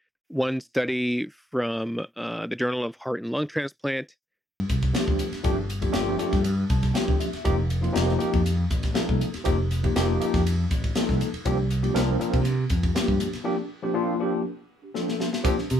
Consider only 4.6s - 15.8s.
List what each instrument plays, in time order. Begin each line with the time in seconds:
4.69 fretless electric bass C2, kick, hi-hat pedal, ride
4.82 tine electric piano D4 G4, kick, ride
4.93 tine electric piano F3 A3 C4 D4 G4, snare, hi-hat pedal, ride
5.08 fretless electric bass D2, kick
5.19 hi-hat pedal, ride
5.31 tine electric piano D4 G4, muted fretless electric bass stroke, snare, ride
5.44 fretless electric bass G1, tine electric piano F3 A3 C4 D4 G4, kick, hi-hat pedal, ride
5.56 tine electric piano D4 A4
5.70 hi-hat pedal, ride
5.81 tine electric piano F3 A3 C4 D4 G4, kick, ride
5.92 fretless electric bass G1, tine electric piano F3 A3 C4 D4 G4, snare, hi-hat pedal, ride
6.18 tine electric piano F3 A3 C4 D4 G4, hi-hat pedal, ride
6.33 fretless electric bass G2, kick, snare, ride
6.43 tine electric piano D4 G4, hi-hat pedal, ride
6.70 fretless electric bass C2, tine electric piano A5, kick, hi-hat pedal, ride
6.82 tine electric piano D4 A4, kick, snare, ride
6.94 tine electric piano F3 A3 C4 D4 G4 G5, snare, hi-hat pedal, ride
7.08 fretless electric bass D2, kick
7.20 tine electric piano E5, hi-hat pedal, ride
7.33 muted fretless electric bass stroke, snare, ride
7.44 fretless electric bass F1, tine electric piano F3 A#3 C4 D#4 G4, kick, hi-hat pedal, ride
7.57 tine electric piano D#4 A4
7.70 hi-hat pedal, ride
7.82 tine electric piano F3 A#3 C4 D#4 F4, ride
7.92 fretless electric bass F1, tine electric piano F3 A#3 C4 D#4 G4, snare, hi-hat pedal, ride
8.09 snare
8.18 tine electric piano F3 A#3 C4 D#4 G4, hi-hat pedal, ride
8.33 fretless electric bass F2, kick, ride
8.46 hi-hat pedal, ride
8.70 fretless electric bass A1, kick, hi-hat pedal, ride
8.83 tine electric piano D#4 G4, kick, snare, ride
8.94 tine electric piano F3 A#3 C4 D#4 A4, snare, hi-hat pedal, ride
9.09 fretless electric bass C2, kick
9.21 hi-hat pedal, ride
9.34 tine electric piano D#4 G4, muted fretless electric bass stroke, snare, ride
9.44 fretless electric bass F1, tine electric piano F3 A#3 C4 D#4 G4, kick, hi-hat pedal, ride
9.59 tine electric piano D#4 G4
9.71 snare, hi-hat pedal, ride
9.83 tine electric piano F3 A#3 C4 D#4 G4, kick, ride
9.95 fretless electric bass F1, tine electric piano F3 A#3 C4 D#4 G4, snare, hi-hat pedal, ride
10.20 tine electric piano F3 A#3 C4 D#4 G4, hi-hat pedal, ride
10.34 fretless electric bass F2, kick, snare, ride
10.47 hi-hat pedal, ride
10.71 fretless electric bass A1, kick, hi-hat pedal, ride
10.83 tine electric piano D#4 F4, kick, ride
10.95 tine electric piano F3 A#3 C4 D#4 A4, snare, hi-hat pedal, ride
11.09 fretless electric bass C2, kick, snare
11.21 hi-hat pedal, ride
11.33 muted fretless electric bass stroke, ride
11.45 fretless electric bass C2, tine electric piano F3 A#3 C4 D4 G4, kick, hi-hat pedal, ride
11.59 tine electric piano D4 G4
11.70 hi-hat pedal, ride
11.83 tine electric piano F3 A#3 C4 D4 G4, ride
11.94 fretless electric bass C2, tine electric piano F3 A#3 C4 D4 A#4, snare, hi-hat pedal, ride
12.19 tine electric piano F3 A#3 C4 D4 A#4, hi-hat pedal, ride
12.34 fretless electric bass C3, kick, ride
12.44 tine electric piano D4 G4, hi-hat pedal, ride
12.70 fretless electric bass F2, kick, hi-hat pedal, ride
12.83 tine electric piano D4 G4, kick, ride
12.95 tine electric piano F3 A#3 C4 D4 G4, snare, hi-hat pedal, ride
13.08 fretless electric bass G2, kick
13.20 hi-hat pedal, ride
13.33 tine electric piano D4 G4, muted fretless electric bass stroke, snare, ride
13.44 tine electric piano F3 A#3 C4 D4 G4
13.57 tine electric piano D4 A4
13.82 tine electric piano F3 A#3 C4 D4 G4
13.94 tine electric piano F3 A#3 C4 D4 F4
14.19 tine electric piano F3 A#3 C4 D4 G4
14.45 tine electric piano D4 A#4
14.82 tine electric piano D4 G4
14.94 tine electric piano F3 A#3 C4 D4 A4, snare
15.08 snare
15.20 snare
15.33 tine electric piano D4 G4, snare
15.43 tine electric piano F3 A#3 C4 D4 G4, kick, hi-hat pedal, ride
15.57 tine electric piano D4 F4, snare
15.70 fretless electric bass C3, hi-hat pedal, ride